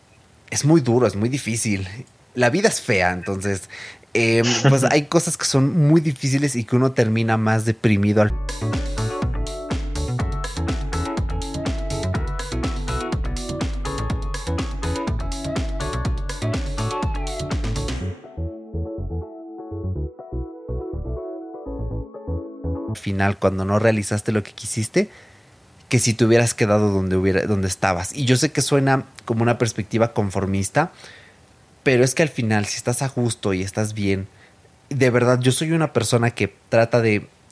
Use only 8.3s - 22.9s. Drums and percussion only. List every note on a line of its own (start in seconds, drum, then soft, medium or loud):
8.49 cross-stick medium
8.49 open hi-hat loud
8.73 kick loud
8.73 snare loud
8.86 open hi-hat medium
8.98 open hi-hat loud
9.22 kick loud
9.47 open hi-hat loud
9.71 kick loud
9.71 snare loud
9.95 open hi-hat loud
10.20 kick loud
10.20 closed hi-hat soft
10.32 closed hi-hat soft
10.32 tambourine soft
10.32 high conga medium
10.44 cross-stick medium
10.44 open hi-hat loud
10.44 tambourine medium
10.57 closed hi-hat soft
10.57 tambourine soft
10.68 kick loud
10.68 snare loud
10.68 closed hi-hat soft
10.81 closed hi-hat soft
10.81 tambourine soft
10.81 high conga medium
10.93 cross-stick medium
10.93 open hi-hat loud
10.93 tambourine medium
11.05 closed hi-hat soft
11.05 tambourine soft
11.17 kick loud
11.17 closed hi-hat soft
11.17 tambourine soft
11.17 high conga medium
11.17 low conga medium
11.29 closed hi-hat soft
11.29 tambourine soft
11.42 open hi-hat loud
11.42 tambourine medium
11.54 closed hi-hat soft
11.54 tambourine soft
11.54 high conga medium
11.54 low conga medium
11.65 kick loud
11.65 snare loud
11.65 closed hi-hat soft
11.65 tambourine soft
11.79 closed hi-hat soft
11.90 open hi-hat loud
11.90 tambourine medium
11.90 high conga medium
12.03 closed hi-hat soft
12.03 tambourine soft
12.15 kick loud
12.15 closed hi-hat soft
12.27 closed hi-hat soft
12.27 tambourine soft
12.27 high conga medium
12.39 cross-stick medium
12.39 open hi-hat loud
12.39 tambourine medium
12.52 closed hi-hat soft
12.64 kick medium
12.64 snare loud
12.64 closed hi-hat soft
12.76 open hi-hat medium
12.76 tambourine soft
12.76 high conga medium
12.88 open hi-hat medium
12.88 tambourine medium
13.01 closed hi-hat medium
13.01 tambourine soft
13.12 kick loud
13.12 closed hi-hat medium
13.12 tambourine soft
13.12 high conga medium
13.12 low conga medium
13.25 closed hi-hat soft
13.25 tambourine soft
13.36 open hi-hat loud
13.36 tambourine medium
13.49 closed hi-hat soft
13.49 tambourine soft
13.49 high conga medium
13.49 low conga medium
13.61 kick loud
13.61 snare loud
13.61 closed hi-hat medium
13.73 closed hi-hat soft
13.73 tambourine soft
13.85 open hi-hat loud
13.85 tambourine medium
13.85 high conga medium
13.97 closed hi-hat soft
13.97 tambourine soft
14.10 kick loud
14.10 closed hi-hat medium
14.10 tambourine medium
14.22 closed hi-hat soft
14.22 tambourine soft
14.22 high conga medium
14.34 cross-stick medium
14.34 open hi-hat medium
14.34 tambourine medium
14.47 closed hi-hat soft
14.47 tambourine soft
14.59 kick medium
14.59 snare loud
14.59 closed hi-hat medium
14.71 closed hi-hat soft
14.71 tambourine soft
14.71 high conga medium
14.83 cross-stick medium
14.83 open hi-hat loud
14.83 tambourine medium
14.96 closed hi-hat medium
14.96 tambourine soft
15.07 kick loud
15.07 closed hi-hat medium
15.07 tambourine soft
15.07 high conga medium
15.07 low conga medium
15.20 closed hi-hat soft
15.20 tambourine soft
15.32 open hi-hat medium
15.32 tambourine medium
15.44 closed hi-hat soft
15.44 tambourine soft
15.44 high conga medium
15.44 low conga medium
15.56 kick loud
15.56 snare loud
15.56 closed hi-hat medium
15.69 closed hi-hat soft
15.69 tambourine soft
15.80 open hi-hat loud
15.80 tambourine loud
15.80 high conga medium
15.93 closed hi-hat soft
15.93 tambourine soft
16.05 kick loud
16.05 closed hi-hat medium
16.05 tambourine medium
16.17 closed hi-hat soft
16.17 tambourine soft
16.17 high conga medium
16.29 cross-stick medium
16.29 open hi-hat loud
16.29 tambourine medium
16.42 closed hi-hat medium
16.42 tambourine soft
16.54 kick medium
16.54 snare loud
16.54 closed hi-hat medium
16.66 open hi-hat medium
16.66 tambourine soft
16.66 high conga medium
16.78 open hi-hat loud
16.78 tambourine medium
16.91 closed hi-hat medium
17.03 kick loud
17.03 closed hi-hat medium
17.03 tambourine medium
17.03 high conga medium
17.03 low conga medium
17.15 closed hi-hat soft
17.15 tambourine soft
17.27 open hi-hat loud
17.27 tambourine loud
17.39 closed hi-hat medium
17.39 tambourine soft
17.39 high conga medium
17.39 low conga medium
17.51 kick loud
17.51 snare medium
17.51 closed hi-hat medium
17.51 tambourine medium
17.63 snare medium
17.63 closed hi-hat soft
17.63 tambourine soft
17.75 open hi-hat loud
17.75 tambourine loud
17.75 high conga medium
17.88 snare medium
17.88 closed hi-hat medium
17.88 tambourine soft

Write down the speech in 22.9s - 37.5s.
final cuando no realizaste lo que quisiste que si te hubieras quedado donde, hubiera, donde estabas. Y yo sé que suena como una perspectiva conformista, pero es que al final, si estás a gusto y estás bien, de verdad, yo soy una persona que trata de,